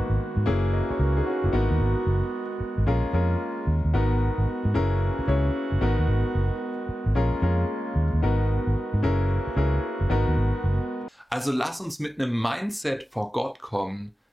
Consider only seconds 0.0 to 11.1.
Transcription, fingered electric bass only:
0, 0, Header, 1, 3, 480
1, 0, Start_track
1, 0, Key_signature, 5, "minor"
1, 0, Tempo, 535714
1, 1609, Time_signature, 4, 2, 24, 8
1, 9930, End_track
2, 0, Start_track
2, 0, Title_t, "Fingered electric bass"
2, 0, Program_c, 0, 33
2, 86, Note_on_c, 0, 32, 79
2, 151, Note_off_c, 0, 32, 0
2, 328, Note_on_c, 0, 44, 104
2, 412, Note_on_c, 0, 30, 104
2, 425, Note_off_c, 0, 44, 0
2, 721, Note_off_c, 0, 30, 0
2, 891, Note_on_c, 0, 37, 95
2, 1077, Note_off_c, 0, 37, 0
2, 1288, Note_on_c, 0, 30, 76
2, 1352, Note_off_c, 0, 30, 0
2, 1371, Note_on_c, 0, 32, 90
2, 1493, Note_off_c, 0, 32, 0
2, 1529, Note_on_c, 0, 39, 87
2, 1592, Note_off_c, 0, 39, 0
2, 1611, Note_on_c, 0, 32, 97
2, 1733, Note_off_c, 0, 32, 0
2, 1851, Note_on_c, 0, 30, 98
2, 1973, Note_off_c, 0, 30, 0
2, 2488, Note_on_c, 0, 32, 99
2, 2552, Note_off_c, 0, 32, 0
2, 2570, Note_on_c, 0, 34, 102
2, 2692, Note_off_c, 0, 34, 0
2, 2808, Note_on_c, 0, 41, 92
2, 2995, Note_off_c, 0, 41, 0
2, 3288, Note_on_c, 0, 39, 89
2, 3411, Note_off_c, 0, 39, 0
2, 3446, Note_on_c, 0, 39, 81
2, 3511, Note_off_c, 0, 39, 0
2, 3528, Note_on_c, 0, 32, 96
2, 3838, Note_off_c, 0, 32, 0
2, 3926, Note_on_c, 0, 32, 79
2, 3990, Note_off_c, 0, 32, 0
2, 4167, Note_on_c, 0, 44, 108
2, 4250, Note_on_c, 0, 30, 94
2, 4263, Note_off_c, 0, 44, 0
2, 4559, Note_off_c, 0, 30, 0
2, 4729, Note_on_c, 0, 37, 93
2, 4916, Note_off_c, 0, 37, 0
2, 5125, Note_on_c, 0, 30, 83
2, 5190, Note_off_c, 0, 30, 0
2, 5210, Note_on_c, 0, 32, 93
2, 5332, Note_off_c, 0, 32, 0
2, 5365, Note_on_c, 0, 39, 84
2, 5430, Note_off_c, 0, 39, 0
2, 5448, Note_on_c, 0, 32, 102
2, 5571, Note_off_c, 0, 32, 0
2, 5689, Note_on_c, 0, 30, 101
2, 5812, Note_off_c, 0, 30, 0
2, 6327, Note_on_c, 0, 32, 88
2, 6391, Note_off_c, 0, 32, 0
2, 6410, Note_on_c, 0, 34, 98
2, 6533, Note_off_c, 0, 34, 0
2, 6649, Note_on_c, 0, 41, 95
2, 6836, Note_off_c, 0, 41, 0
2, 7129, Note_on_c, 0, 39, 86
2, 7252, Note_off_c, 0, 39, 0
2, 7287, Note_on_c, 0, 39, 85
2, 7351, Note_off_c, 0, 39, 0
2, 7371, Note_on_c, 0, 32, 96
2, 7680, Note_off_c, 0, 32, 0
2, 7769, Note_on_c, 0, 32, 82
2, 7832, Note_off_c, 0, 32, 0
2, 8007, Note_on_c, 0, 44, 109
2, 8090, Note_on_c, 0, 30, 102
2, 8103, Note_off_c, 0, 44, 0
2, 8399, Note_off_c, 0, 30, 0
2, 8570, Note_on_c, 0, 37, 89
2, 8757, Note_off_c, 0, 37, 0
2, 8967, Note_on_c, 0, 30, 89
2, 9031, Note_off_c, 0, 30, 0
2, 9048, Note_on_c, 0, 32, 96
2, 9171, Note_off_c, 0, 32, 0
2, 9208, Note_on_c, 0, 39, 83
2, 9272, Note_off_c, 0, 39, 0
2, 9289, Note_on_c, 0, 32, 101
2, 9412, Note_off_c, 0, 32, 0
2, 9531, Note_on_c, 0, 30, 91
2, 9653, Note_off_c, 0, 30, 0
2, 9930, End_track
3, 0, Start_track
3, 0, Title_t, "Muted fingered electric bass strokes"
3, 170, Note_on_c, 9, 29, 46
3, 260, Note_off_c, 9, 29, 0
3, 809, Note_on_c, 9, 29, 45
3, 898, Note_off_c, 9, 29, 0
3, 2332, Note_on_c, 9, 29, 49
3, 2421, Note_off_c, 9, 29, 0
3, 4009, Note_on_c, 9, 29, 50
3, 4099, Note_off_c, 9, 29, 0
3, 4648, Note_on_c, 9, 29, 50
3, 4738, Note_off_c, 9, 29, 0
3, 6171, Note_on_c, 9, 29, 50
3, 6261, Note_off_c, 9, 29, 0
3, 7851, Note_on_c, 9, 29, 44
3, 7941, Note_off_c, 9, 29, 0
3, 8487, Note_on_c, 9, 29, 46
3, 8577, Note_off_c, 9, 29, 0
3, 9930, End_track
0, 0, End_of_file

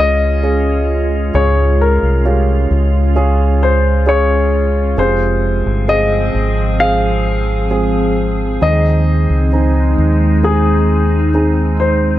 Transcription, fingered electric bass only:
0, 0, Header, 1, 2, 480
1, 0, Start_track
1, 0, Tempo, 909091
1, 709, Time_signature, 4, 2, 24, 8
1, 6435, End_track
2, 0, Start_track
2, 0, Title_t, "Fingered electric bass"
2, 0, Program_c, 0, 33
2, 0, Note_on_c, 0, 37, 61
2, 688, Note_off_c, 0, 37, 0
2, 709, Note_on_c, 0, 37, 82
2, 1048, Note_off_c, 0, 37, 0
2, 1069, Note_on_c, 0, 36, 61
2, 1408, Note_off_c, 0, 36, 0
2, 1429, Note_on_c, 0, 37, 63
2, 2608, Note_off_c, 0, 37, 0
2, 2628, Note_on_c, 0, 29, 83
2, 2967, Note_off_c, 0, 29, 0
2, 2989, Note_on_c, 0, 31, 65
2, 3328, Note_off_c, 0, 31, 0
2, 3349, Note_on_c, 0, 32, 62
2, 4528, Note_off_c, 0, 32, 0
2, 4550, Note_on_c, 0, 39, 78
2, 4889, Note_off_c, 0, 39, 0
2, 4909, Note_on_c, 0, 37, 64
2, 5248, Note_off_c, 0, 37, 0
2, 5270, Note_on_c, 0, 39, 71
2, 6435, Note_off_c, 0, 39, 0
2, 6435, End_track
0, 0, End_of_file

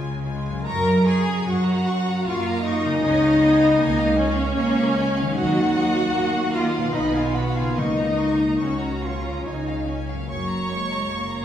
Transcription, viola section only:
0, 0, Header, 1, 2, 480
1, 0, Start_track
1, 0, Key_signature, 6, "major"
1, 0, Tempo, 842697
1, 373, Tempo, 797872
1, 374, Time_signature, 3, 2, 24, 8
1, 1333, Tempo, 765306
1, 2773, Tempo, 826446
1, 3253, Tempo, 784314
1, 4213, Tempo, 836820
1, 6133, Tempo, 794702
1, 6833, End_track
2, 0, Start_track
2, 0, Title_t, "Viola section"
2, 0, Program_c, 0, 48
2, 0, Note_on_c, 0, 56, 32
2, 0, Note_on_c, 0, 65, 32
2, 137, Note_off_c, 0, 56, 0
2, 137, Note_off_c, 0, 65, 0
2, 146, Note_on_c, 0, 65, 43
2, 147, Note_on_c, 0, 56, 31
2, 374, Note_off_c, 0, 65, 0
2, 375, Note_off_c, 0, 56, 0
2, 382, Note_on_c, 0, 70, 81
2, 603, Note_off_c, 0, 70, 0
2, 630, Note_on_c, 0, 68, 76
2, 864, Note_off_c, 0, 68, 0
2, 871, Note_on_c, 0, 66, 74
2, 1331, Note_off_c, 0, 66, 0
2, 1345, Note_on_c, 0, 65, 79
2, 1577, Note_on_c, 0, 63, 88
2, 1582, Note_off_c, 0, 65, 0
2, 2516, Note_off_c, 0, 63, 0
2, 2537, Note_on_c, 0, 61, 94
2, 3240, Note_off_c, 0, 61, 0
2, 3254, Note_on_c, 0, 66, 98
2, 3951, Note_off_c, 0, 66, 0
2, 3972, Note_on_c, 0, 65, 79
2, 4214, Note_on_c, 0, 63, 70
2, 4216, Note_off_c, 0, 65, 0
2, 4330, Note_off_c, 0, 63, 0
2, 4335, Note_on_c, 0, 65, 63
2, 4450, Note_off_c, 0, 65, 0
2, 4454, Note_on_c, 0, 66, 63
2, 4569, Note_off_c, 0, 66, 0
2, 4576, Note_on_c, 0, 65, 58
2, 4689, Note_off_c, 0, 65, 0
2, 4690, Note_on_c, 0, 63, 64
2, 5174, Note_off_c, 0, 63, 0
2, 5175, Note_on_c, 0, 61, 49
2, 5898, Note_off_c, 0, 61, 0
2, 6137, Note_on_c, 0, 73, 71
2, 6830, Note_off_c, 0, 73, 0
2, 6833, End_track
0, 0, End_of_file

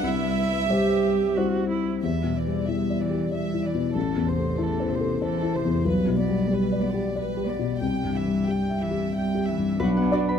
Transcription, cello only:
0, 0, Header, 1, 2, 480
1, 0, Start_track
1, 0, Key_signature, 1, "minor"
1, 0, Tempo, 666667
1, 23, Time_signature, 3, 2, 24, 8
1, 1463, Tempo, 640342
1, 5303, Tempo, 659341
1, 7656, End_track
2, 0, Start_track
2, 0, Title_t, "Cello"
2, 0, Program_c, 0, 42
2, 23, Note_on_c, 0, 64, 50
2, 458, Note_off_c, 0, 64, 0
2, 505, Note_on_c, 0, 67, 70
2, 983, Note_on_c, 0, 66, 60
2, 994, Note_off_c, 0, 67, 0
2, 1222, Note_off_c, 0, 66, 0
2, 1226, Note_on_c, 0, 64, 47
2, 1458, Note_off_c, 0, 64, 0
2, 1465, Note_on_c, 0, 55, 31
2, 1705, Note_on_c, 0, 52, 30
2, 1716, Note_off_c, 0, 55, 0
2, 1947, Note_on_c, 0, 55, 32
2, 1958, Note_off_c, 0, 52, 0
2, 2190, Note_on_c, 0, 52, 29
2, 2201, Note_off_c, 0, 55, 0
2, 2422, Note_off_c, 0, 52, 0
2, 2426, Note_on_c, 0, 55, 32
2, 2663, Note_on_c, 0, 52, 29
2, 2674, Note_off_c, 0, 55, 0
2, 2896, Note_off_c, 0, 52, 0
2, 2901, Note_on_c, 0, 52, 31
2, 3141, Note_on_c, 0, 48, 35
2, 3153, Note_off_c, 0, 52, 0
2, 3383, Note_on_c, 0, 52, 39
2, 3394, Note_off_c, 0, 48, 0
2, 3621, Note_on_c, 0, 48, 35
2, 3632, Note_off_c, 0, 52, 0
2, 3856, Note_off_c, 0, 48, 0
2, 3860, Note_on_c, 0, 52, 39
2, 4103, Note_on_c, 0, 48, 36
2, 4114, Note_off_c, 0, 52, 0
2, 4336, Note_off_c, 0, 48, 0
2, 4341, Note_on_c, 0, 55, 38
2, 4573, Note_on_c, 0, 59, 42
2, 4584, Note_off_c, 0, 55, 0
2, 4810, Note_on_c, 0, 55, 45
2, 4821, Note_off_c, 0, 59, 0
2, 5051, Note_on_c, 0, 59, 40
2, 5062, Note_off_c, 0, 55, 0
2, 5294, Note_off_c, 0, 59, 0
2, 5298, Note_on_c, 0, 55, 41
2, 5533, Note_on_c, 0, 59, 35
2, 5544, Note_off_c, 0, 55, 0
2, 5777, Note_off_c, 0, 59, 0
2, 5786, Note_on_c, 0, 55, 35
2, 6018, Note_on_c, 0, 52, 33
2, 6029, Note_off_c, 0, 55, 0
2, 6266, Note_on_c, 0, 55, 38
2, 6277, Note_off_c, 0, 52, 0
2, 6508, Note_on_c, 0, 52, 34
2, 6519, Note_off_c, 0, 55, 0
2, 6741, Note_off_c, 0, 52, 0
2, 6745, Note_on_c, 0, 55, 34
2, 6994, Note_on_c, 0, 52, 35
2, 7005, Note_off_c, 0, 55, 0
2, 7223, Note_off_c, 0, 52, 0
2, 7227, Note_on_c, 0, 62, 58
2, 7656, Note_off_c, 0, 62, 0
2, 7656, End_track
0, 0, End_of_file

